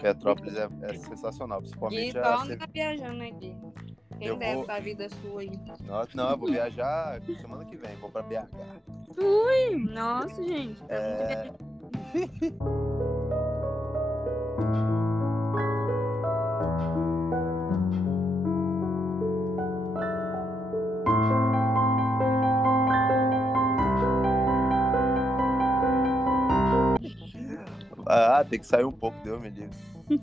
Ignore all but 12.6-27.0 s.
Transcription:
Already playing: D2 A2 C#4
12.66 G#4
13.00 B4
13.31 D#5
13.63 C#5
13.95 D#5
14.26 B4
14.58 A2
14.89 E3
15.21 C#4
15.53 G#4 C#6 G#6
15.59 B6
15.88 B4
16.24 E5
16.60 E2
16.95 E4
17.32 B4 F#5
17.69 F#2
18.06 C#3
18.45 E4
18.82 F#4
19.21 A4
19.58 F#5
19.95 E5 E6 F#6
20.02 A6
20.34 F#5
20.73 A4
21.06 A2 C6
21.30 C4 C5
21.53 G5
21.76 C4 C6
21.98 G5
22.20 C4 C5
22.42 G5
22.65 C4 C6
22.87 G5 C6 G6
22.93 A6
23.09 C4 C5
23.32 G5
23.55 C4 C6
23.78 C2 B5
24.02 C4 B4
24.24 G5
24.47 C4 B5
24.71 G5
24.93 C4 B4
25.16 G5
25.38 C4 B5
25.60 G5
25.82 C4 B4
26.05 G5
26.26 C4 B5
26.49 C2 A#5
26.72 C4 A#4

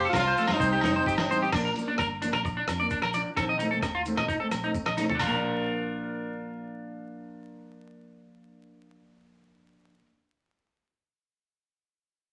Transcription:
Already playing: C5 F5 A5
0.04 C4 A4
0.09 F4
0.13 C2 F4, kick, snare, low agogo, maracas
0.19 F4
0.28 C5
0.37 F3 A3 C4 A4, maracas
0.47 G2 F4, snare, low agogo, maracas
0.53 D#4
0.59 C2 G3 C4 C5 D#5 G5, muted clean electric guitar stroke, kick, maracas
0.73 G4, maracas
0.81 F1 G3 C4 D#4, snare, low agogo, maracas
0.86 D#4
0.94 C4 D#4 C5
1.06 G1 G4, kick, maracas
1.18 snare, low agogo, maracas
1.29 A1 G3 C4 D#4 C5, maracas
1.42 G4, maracas
1.52 A#1 F3 A#3 D4, kick, cross-stick, crash, low agogo, maracas
1.65 A#4
1.76 F3 A#3 D4, closed hi-hat, maracas
1.88 A#3 D4
1.98 G1 A#4, kick, cross-stick, low agogo, maracas
2.22 F3 A#3 D4, closed hi-hat, maracas
2.32 A#1 A#4, cross-stick, low agogo
2.45 muted clean electric guitar stroke, kick, maracas
2.57 D4
2.67 F2, cross-stick, closed hi-hat, low agogo, maracas
2.80 A#3 D4 D5, maracas
2.90 D4, kick, maracas
3.02 A#1 A#4, cross-stick, low agogo
3.13 F3 D4 D5, closed hi-hat, maracas
3.36 A#1 D#3 C4 A4, muted clean electric guitar stroke, kick, cross-stick, low agogo, maracas
3.49 D#5
3.59 D#3 A3 C4 D#4, closed hi-hat, maracas
3.71 A3 C4 A4
3.82 D#2, muted clean electric guitar stroke, kick, cross-stick, low agogo, maracas
3.95 F4
4.05 D#3 A3 C4, closed hi-hat, maracas
4.17 A#2 D#5, cross-stick, low agogo
4.28 D#4, kick, maracas
4.40 A3 C4 A4
4.51 A#1, cross-stick, closed hi-hat, low agogo, maracas
4.64 A3 C4 D#4
4.75 kick, maracas
4.86 A#1 D#5, cross-stick, low agogo
4.97 D#3 A3 D#4, snare, closed hi-hat, maracas
5.01 C4
5.10 A4, floor tom
5.15 F3 D4
5.19 A#1 F4, kick, open hi-hat, low agogo, maracas
5.27 A#3 A#4
5.36 D4

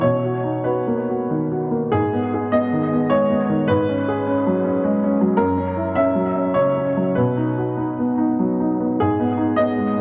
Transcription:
0.01 B2 C#5
0.25 F#4
0.44 D#4
0.64 F#4 B4
0.87 A#3
1.10 F#4
1.30 D#3
1.51 F#4
1.71 A#3
1.92 G#2 G#4
2.13 B3
2.34 G#4
2.52 B3 D#5
2.73 D#3
2.93 B3
3.10 G#3 C#5
3.30 B3
3.49 D#3
3.68 G#2 B4
3.89 C#4
4.08 G#4
4.27 C#4
4.47 F#3
4.65 C#4
4.84 G#3
5.04 C#4
5.21 F#3
5.37 F#2 A#4
5.58 C#4
5.76 E4
5.95 C#4 E5
6.15 F#3
6.35 C#4
6.54 C#3 C#5
6.78 C#4
6.97 F#3
7.15 B2 B4
7.37 D#4
7.58 F#4
7.77 D#4
7.99 B3
8.18 D#4
8.39 F#3
8.60 D#4
8.80 B3
9.00 G#2 G#4
9.20 B3
9.37 D#4
9.56 B3 D#5
9.78 G#3

